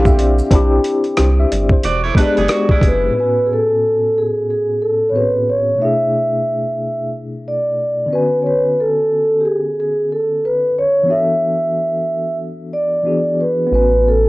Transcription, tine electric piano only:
Already playing: C4 D4 E4 G4 F5
0.06 E5
0.19 D5
0.51 C4 D4 E4
0.55 G4
1.19 C5
1.40 E5
1.51 D5
1.73 C5
2.15 G#3 B3 D4
2.20 G4
2.27 G#4
3.11 A2 B3
3.15 C4 F#4
3.20 C#4 G#5
5.12 A2 B3 C4 F#4
5.17 G#4
5.21 C#4
5.75 B2 A3
5.80 D4 E4
5.85 G#4
8.06 D3 B3
8.11 C#4 F#4
8.15 G#5
11.03 E3 B3
11.08 D4 F#4
11.12 A4
13.03 E3 B3 D4 F#4
13.08 G#4
13.67 B3 C#4
13.73 F#4 G#5

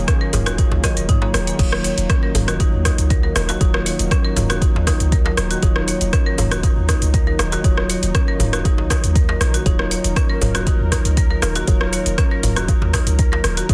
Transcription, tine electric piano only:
Already playing: F#3 F4 C#5
0.33 F#3 F4 C#5
0.84 F#3 F4 C#5
1.09 F#3 F4 C#5
1.22 F#3 F4 C#5
1.59 F#3 F4 C#5
2.35 F#3 F4 C#5
3.61 F#3 F4 C#5
4.37 F#3 F4 C#5
5.63 F#3 F4 C#5
6.38 F#3 F4 C#5
7.64 F#3 F4 C#5
8.40 F#3 F4 C#5
9.66 F#3 F4 C#5
10.42 F#3 F4 C#5
11.68 F#3 F4 C#5
12.43 F#3 F4 C#5
13.69 F#3 F4 C#5

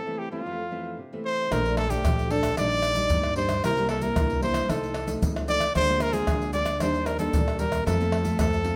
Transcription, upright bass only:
1.52 A#1
2.05 A#1
2.58 A#1
3.11 G2
3.64 C2
4.17 C2
4.69 C2
5.22 C#2
5.75 D2
6.28 D2
6.81 D#2
7.34 D#2
7.87 F2
8.40 F2

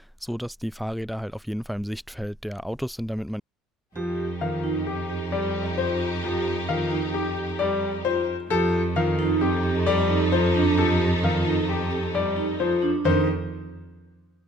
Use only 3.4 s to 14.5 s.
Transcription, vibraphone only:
3.96 G4
4.41 F4
4.64 D#4
5.09 G4
5.77 F4
6.23 G4
6.68 F4
6.91 D#4
7.37 G4
8.05 F4
8.50 G4
8.96 F4
9.19 D#4
9.41 C4
9.64 G4
10.09 D#4
10.32 F4
10.55 D4
10.78 G4
11.23 F4
11.46 D#4
11.68 C4
11.91 G4
12.37 D#4
12.59 F4
12.82 D4
13.05 D#4

